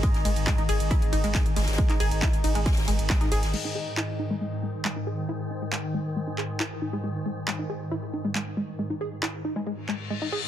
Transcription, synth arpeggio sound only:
0.03 G#3
0.25 G#3
0.47 G#3
0.58 D#4
0.69 G#4
0.91 E4
1.13 D#4
1.24 G#3
1.35 G#3
1.56 G#3
1.78 G#3
1.90 D#4
2.00 G#4
2.22 E4
2.44 D#4
2.55 G#3
2.66 G#3
2.88 G#3
3.10 G#3
3.21 D#4
3.32 G#4
3.54 G#3
3.65 D#4
3.75 G#4
3.97 E4
4.19 D#4
4.31 G#3
4.41 G#3
4.63 G#3
4.85 G#3
4.96 D#4
5.07 G#4
5.29 E4
5.51 D#4
5.62 G#3
5.72 G#3
5.94 G#3
6.16 G#3
6.27 D#4
6.38 G#4
6.60 E4
6.82 D#4
6.93 G#3
7.04 G#3
7.26 G#3
7.48 G#3
7.59 D#4
7.70 G#4
7.91 E4
8.13 D#4
8.25 G#3
8.35 G#3
8.57 G#3
8.79 G#3
8.90 D#4
9.01 G#4
9.23 E4
9.45 D#4
9.56 G#3
9.67 G#3
9.89 G#3
10.11 G#3
10.22 D#4
10.32 G#4

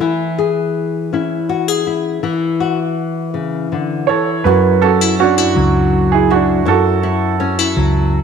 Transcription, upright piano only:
4.07 A4 C#5
4.44 F#4 B4
4.82 F#4 A4
5.20 D4 F#4
6.12 E4 G#4
6.31 D4 F#4
6.68 F#4 A4

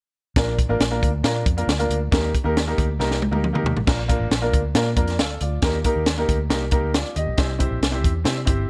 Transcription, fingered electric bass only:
0.36 A#1
0.69 A1
0.80 A#1
1.02 D2
1.23 A#2
1.46 F2
1.67 D2
1.89 D2
2.12 D#2
2.44 D#2
2.78 D2
2.99 C2
3.31 D2
3.64 D#2
3.75 A1
3.87 A#1
4.20 A1
4.30 A#1
4.53 D2
4.75 A#2
4.96 F2
5.19 D2
5.41 D2
5.62 D#2
5.96 D#2
6.29 D2
6.50 C2
6.83 D2
7.16 D#2
7.27 B1
7.38 C2
7.71 A#1
7.81 C2
8.04 E2
8.25 C3
8.47 G1

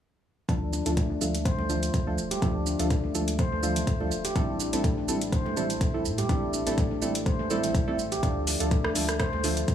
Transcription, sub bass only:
0.49 D2
0.86 D2
1.21 D2
1.58 D2
1.94 D2
2.18 D1
2.42 D2
2.79 D2
3.15 D2
3.52 D2
3.87 D2
4.11 D1
4.36 A1
4.73 A1
5.08 A1
5.46 A1
5.81 A1
6.05 A2
6.29 A1
6.67 A1
7.02 A1
7.39 A1
7.75 G1
7.99 A1
8.23 D2
8.60 D2
8.95 D2
9.33 D2
9.68 D2

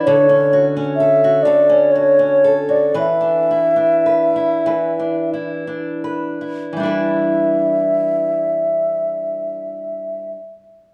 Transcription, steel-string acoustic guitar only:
Already playing: D4 E4
0.07 D3 A4
0.29 C#4
0.53 F#4
0.77 C#4
1.00 A4
1.24 F#4
1.45 D3 A4
1.69 C#4
1.95 F#4
2.19 C#4
2.44 A4
2.69 F#4
2.94 E3 B4
3.21 D4
3.51 E4
3.76 D4
4.06 B4
4.36 E4
4.66 E3 B4
4.99 D4
5.33 E4
5.67 D4
6.04 B4
6.41 E4
6.73 E3 G3
6.80 D4 E4
6.85 B4

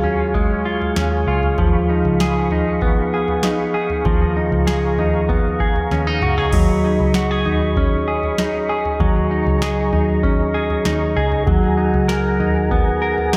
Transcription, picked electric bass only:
0.04 D#2
0.97 D#2
1.27 C#2
1.58 D#2
2.05 C#2
2.52 D#2
4.06 D#2
4.52 C#2
4.98 D#2
5.91 D#2
6.22 C#2
6.53 D#2
7.00 C#2
7.46 D#2
9.00 D#2
9.46 C#2
9.93 D#2
10.86 D#2
11.16 C#2
11.47 D#2
11.94 C#2
12.40 D#2

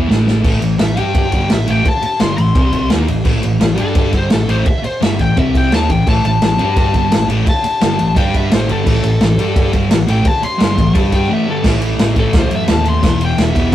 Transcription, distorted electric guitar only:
0.07 A2 E3 A3
0.42 A2 E3 A3
0.60 A2 E3
0.78 A2 E3
0.96 G3 D4 G4
1.31 G2 D3 G3
1.50 A2 E3
1.67 A2 E3 A3
1.84 muted distorted electric guitar stroke
2.02 muted distorted electric guitar stroke
2.20 G2 D3 G3
2.37 A2 E3
2.55 C3 G3 C4
2.90 D#3 A#3 D#4
3.08 A2 E3
3.24 A2 E3 A3
3.42 A2 E3
3.60 A2 E3
3.76 G3 D4 G4
4.12 G2 D3 G3
4.30 A2 E3
4.48 A2 E3 A3
4.66 muted distorted electric guitar stroke
4.83 muted distorted electric guitar stroke
5.01 G2 D3 G3
5.19 A2 E3
5.36 C3 G3 C4
5.71 D#3 A#3 D#4
5.90 A2 E3
6.06 A2 E3 A3
6.24 A2 E3
6.42 A2 E3
6.58 G3 D4 G4
6.92 G2 D3 G3
7.10 A2 E3
7.28 A2 E3 A3
7.46 muted distorted electric guitar stroke
7.63 muted distorted electric guitar stroke
7.81 G2 D3 G3
7.99 A2 E3
8.15 G3 D4 G4
8.50 A2 E3 A3
8.68 G2 D3 G3
8.85 A2 E3 A3
9.04 A2 E3
9.21 A2 E3
9.38 G3 D4 G4
9.72 G2 D3 G3
9.90 A2 E3
10.07 A2 E3 A3
10.26 muted distorted electric guitar stroke
10.42 muted distorted electric guitar stroke
10.58 G2 D3 G3
10.76 A2 E3
10.93 G3 D4 G4
11.28 A2 E3 A3
11.47 G2 D3 G3
11.63 A2 E3
11.68 A3
12.16 E3 A3
12.21 A2
13.01 E2 B2
13.06 E3
13.53 B2 E3
13.59 E2

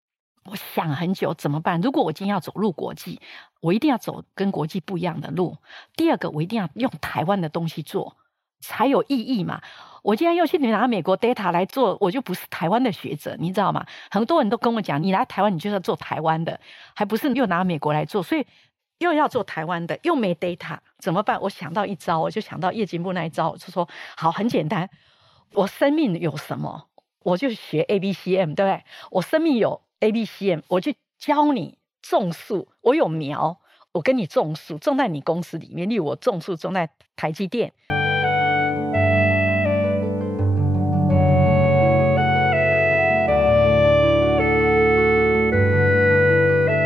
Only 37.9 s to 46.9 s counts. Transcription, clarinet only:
Already playing: G5
38.24 F#5
38.93 E5
39.65 D5
41.09 C#5
42.17 F#5
42.53 E5
43.28 D5
44.39 A4
45.52 B4
46.68 E5

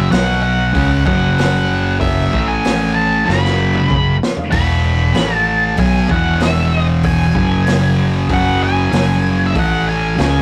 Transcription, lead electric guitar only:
Already playing: E5
0.12 F#5
0.43 F#5
1.06 F#5
2.01 E5
2.48 G#5
2.95 A5
3.26 B5
4.52 B5
5.35 A5
5.80 G#5
6.12 F#5
6.43 E5
6.75 D#5
7.05 G#5
8.33 F#5
8.63 G#5
9.47 E5
9.59 F#5
9.89 G#5

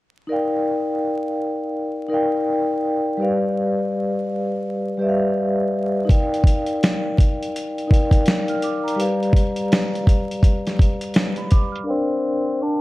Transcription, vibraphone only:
0.27 D#4 A#4 D5
0.32 F5 G5
2.08 D#4 A#4 D5
2.13 F5 G5
3.17 G3 G4 B4
3.21 D5 F5
4.97 G3 G4 B4
5.01 D5 E5
5.09 F5
6.05 D#4 A#4 D5
6.09 F5 G5
7.88 D#4 A#4 D5
7.92 F5 G5
8.49 F6
8.64 D6
8.84 A#5
8.96 G3 G4 B4
9.00 D5 F5
11.37 B5
11.51 D6
11.72 F6
11.84 D4 A#4 D5 F5
11.89 G5

